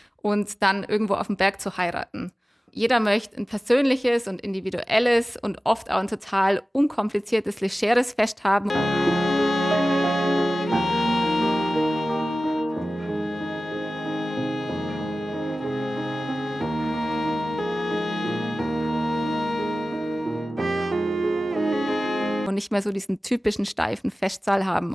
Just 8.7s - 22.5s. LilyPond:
<<
  \new Staff \with { instrumentName = "Violin" } { \time 6/8 \key f \minor \tempo 4. = 61 aes'2. | bes'2~ bes'8 r8 | aes'2.~ | aes'4. aes'4. |
bes'4. aes'4. | bes'2~ bes'8 r8 | r4. aes'4. | }
  \new Staff \with { instrumentName = "Marimba" } { \time 6/8 \key f \minor des'16 f'16 aes'16 des'16 aes'16 f'16 des'16 f'16 r16 des'16 aes'16 aes'16 | ees'16 g'16 bes'16 ees'16 bes'16 g'16 ees'16 g'16 bes'16 ees'16 bes'16 bes'16 | r2. | r2. |
r2. | r2. | f'16 ees''16 ees''16 f'16 r16 ees''16 f'16 ees''16 aes'16 f'16 ees''16 r16 | }
  \new Staff \with { instrumentName = "Analog synth pad" } { \time 6/8 \key f \minor <aes f' des''>2. | <bes ees' ees''>2. | <aes ees' c''>2.~ | <aes ees' c''>2. |
<aes ees' bes'>2.~ | <aes ees' bes'>2. | <aes ees' c''>2. | }
  \new Staff \with { instrumentName = "Felt piano" } { \time 6/8 \key f \minor << { r4. ees''8 f''4 | g''4. r4. | r2. | r2. |
r2. | r2. | r2. | } \\ { des,8 f8 aes'8 f'8 aes'8 f'8 | ees,8 bes8 g'8 bes'8 g'8 ees'8 | f,8 aes8 ees'8 aes'8 ees'8 c8 | f,8 aes8 ees'8 aes'8 ees'8 c'8 |
ees,8 bes8 ees'8 aes'8 ees'8 bes,8 | ees,8 bes8 ees'8 aes'8 ees'8 bes,8 | f,8 aes8 aes'8 aes8 ees'8 aes8 | } >> }
  \new Staff \with { instrumentName = "Viola" } { \time 6/8 \key f \minor des'2. | bes2~ bes8 r8 | aes4. c'4. | bes8 aes8 c'2 |
bes4. bes8 aes8 bes8 | bes2~ bes8 r8 | r2. | }
  \new Staff \with { instrumentName = "Cello" } { \clef bass \time 6/8 \key f \minor f2.~ | f4. ees4 r8 | f8 ees8 ees2~ | ees4. c8 c8 des8 |
ees4. f4. | ees2~ ees8 r8 | g'8 f'4 ees'16 des'16 c'4 | }
>>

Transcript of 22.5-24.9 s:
und nicht mehr so diesen typischen steifen Festsaal haben.